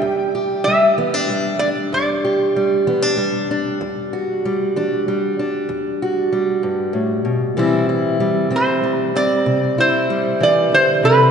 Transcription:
<<
  \new Staff \with { instrumentName = "Resonator guitar played with a steel bar" } { \time 12/8 \key e \minor \tempo 4. = 64 g''4 e''4. d''8 d''2 r4 | r1. | r4. c''4 d''4 c''4 d''8 c''8 b'8 | }
  \new Staff \with { instrumentName = "Steel-string acoustic guitar" } { \clef bass \time 12/8 \key e \minor << { g8 g'8 g8 b16 d'16 g8 d'4 g'8 g8 b16 d'16 g8 d'8 | r8 fis'8 g8 d'8 g8 d'4 fis'8 g2 | <e g c' e'>8 e'8 g8 c'8 g8 c'4 e'8 g2 | } \\ { e,4 r8 e4 r8 e,4 r8 e4 r8 | e,4 r8 e4 r8 e,4 r8 g,8 a,8 b,8 | c4 r8 e4 r8 c4 r8 e8 d8 c8 | } >> }
>>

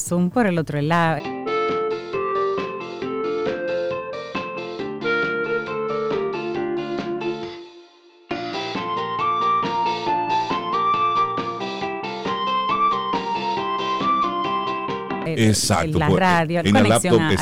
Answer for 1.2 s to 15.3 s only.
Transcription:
<<
  \new Staff \with { instrumentName = "Soft synth lead" } { \time 4/4 \key bes \lydian \tempo 4 = 137 r8 a'4 r8 g'4. r8 | a'8. a'16 c''4. r4. | r8 bes'4 bes'8 a'4 g'8 f'8~ | f'2. r4 |
r4 c'''4 d'''4 bes''4 | a''4 c'''8 d'''2 r8 | r4 c'''4 d'''8 c'''8 bes''4 | c'''4 d'''8 c'''2 r8 | }
  \new Staff \with { instrumentName = "Clean electric guitar" } { \time 4/4 \key bes \lydian <c' g'>8 <d' f'>4 <f' a'>8 <a' c''>8 <bes' d''>8 <a' c''>8 <f' a'>8 | <c' g'>8 <d' f'>4 <f' a'>8 <a' c''>8 <bes' d''>8 <a' c''>8 <f' a'>8 | <d' g'>8 <d' f'>4 <f' a'>8 <a' c''>8 <bes' d''>8 <f' bes'>8 <f' a'>8 | <d' g'>8 <d' f'>4 <f' a'>8 r2 |
<d' f'>8 <e' g'>8 <f' a'>8 <g' bes'>8 <f' a'>8 <g' bes'>8 <f' bes'>8 <f' a'>8 | <d' f'>8 <e' g'>8 <f' a'>8 <g' bes'>8 <f' a'>8 <g' bes'>8 <f' bes'>8 <e' g'>8 | <e' g'>8 <f' a'>8 <g' bes'>8 <a' c''>8 <e' a'>8 <g' bes'>8 <g' bes'>8 <f' a'>8 | <e' g'>8 <e' g'>8 <c' e'>8 <d' f'>8 <e' g'>8 <e' g'>8 <g' bes'>8 <e' g'>8 | }
  \new Staff \with { instrumentName = "Picked electric bass" } { \clef bass \time 4/4 \key bes \lydian f,,8 f,,8 f,,8 f,,8 f,,8 f,,8 f,,8 f,,8 | f,,8 f,,8 f,,8 f,,8 f,,8 f,,8 f,,8 f,,8 | d,8 d,8 d,8 d,8 d,8 d,8 d,8 d,8 | d,8 d,8 d,8 d,8 r2 |
bes,,8 bes,,8 bes,,8 bes,,8 bes,,8 bes,,8 bes,,8 bes,,8 | bes,,8 bes,,8 bes,,8 bes,,8 bes,,8 bes,,8 bes,,8 c,8~ | c,8 c,8 c,8 c,8 c,8 c,8 c,8 c,8 | c,8 c,8 c,8 c,8 c,8 c,8 c,8 c,8 | }
  \new DrumStaff \with { instrumentName = "Drums" } \drummode { \time 4/4 <hh bd>8 hho8 <hh bd sn>8 hho8 <hh bd>8 hho8 <hh bd sn>8 hho8 | <hh bd>8 hho8 <hh bd sn>8 hho8 <hh bd>8 hho8 <hh bd sn>8 hho8 | <hh bd>8 hho8 <hh bd sn>8 hho8 <hh bd>8 hho8 <hh bd sn>8 hho8 | <hh bd>8 hho8 <hh bd sn>8 hho8 <cymc bd>4 r4 |
<cymc bd>8 <hho hhp>8 <hho hhp bd sn>8 <hho hhp>8 <hho hhp bd>8 <hho hhp>8 <hho hhp bd sn>8 <hho hhp>8 | <hho hhp bd>8 <hho hhp>8 <hho hhp bd sn>8 <hho hhp>8 <hho hhp bd>8 <hho hhp>8 <hho hhp bd sn>8 <hho hhp>8 | <hho hhp bd>8 <hho hhp>8 <hho hhp bd sn>8 <hho hhp>8 <hho hhp bd>8 <hho hhp>8 <hho hhp bd sn>8 <hho hhp>8 | <hho hhp bd>8 <hho hhp>8 <hho hhp bd sn>8 <hho hhp>8 <hho hhp bd>8 <hho hhp>8 <bd sn>8 toml16 tomfh16 | }
>>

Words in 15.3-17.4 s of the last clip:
el- Exacto. la por- radio, en la conexión laptop a,